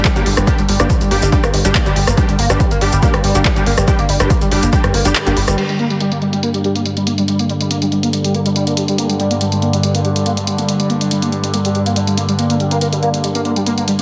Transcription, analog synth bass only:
0.16 G1
0.26 G1
0.37 G1
0.58 G1
0.69 G1
0.80 G1
1.01 G1
1.11 G1
1.22 G1
1.44 G1
1.54 G1
1.65 G1
1.86 G1
1.96 G1
2.07 G1
2.29 G1
2.39 G1
2.50 G1
2.71 G1
2.81 G1
2.93 G1
3.14 G1
3.24 G1
3.35 G1
3.56 G1
3.66 G1
3.78 G1
3.99 G1
4.09 G1
4.20 G1
4.41 G1
4.52 G1
4.63 G1
4.84 G2
4.94 G1
5.05 G1
5.27 G1
5.37 G1
5.48 G1

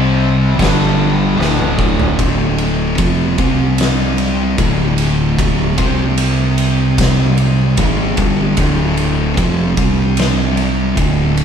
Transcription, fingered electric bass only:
Already playing: C2
0.59 G1
1.39 D1
2.19 D1
2.99 F1
3.39 C2
4.58 D1
5.78 C2
7.78 G#1
8.18 G1
8.58 D1
9.37 F1
9.78 C2
10.97 D1

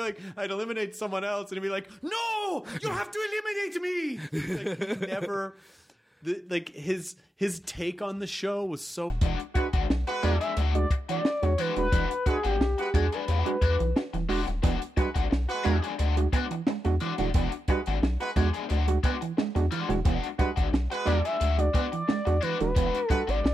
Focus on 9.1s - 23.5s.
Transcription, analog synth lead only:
10.24 D5
10.41 E5
10.75 D5
11.10 D5
11.44 C#5
11.59 B4
11.78 B4
12.27 G#4
12.46 G4
12.96 G#4
13.14 B4
21.06 D5
21.25 E5
21.59 D5
21.93 D5
22.42 B4
22.61 B4
23.09 A4
23.30 D5

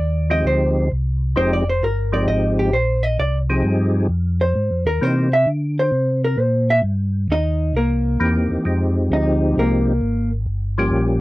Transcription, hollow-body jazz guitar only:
Already playing: D5
0.31 D#5
0.47 C5
1.37 C5
1.53 D5
1.70 C5
1.84 A#4
2.14 D5
2.28 D#5
2.59 G4
2.73 C5
3.03 D#5
3.19 D5
4.41 C5
4.87 A#4
5.03 C5
5.33 E5
5.79 C5
6.24 A#4
6.40 C5
6.70 E5
7.32 D#4 D#5
7.76 A#3 A#4
9.13 D#4 D#5
9.59 A#3 A#4

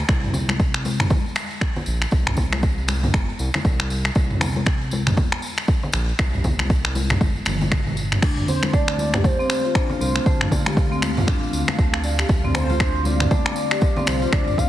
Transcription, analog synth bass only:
0.09 C2
1.87 A#1
2.12 C2
3.14 G1
3.39 C2
3.65 C2
4.16 C2
5.94 A#1
6.19 C2
7.21 G1
7.46 G1
8.22 D2
10.01 C2
10.26 D2
11.28 A1
11.53 D2
11.78 D2
12.29 D2
14.07 C2
14.33 D2

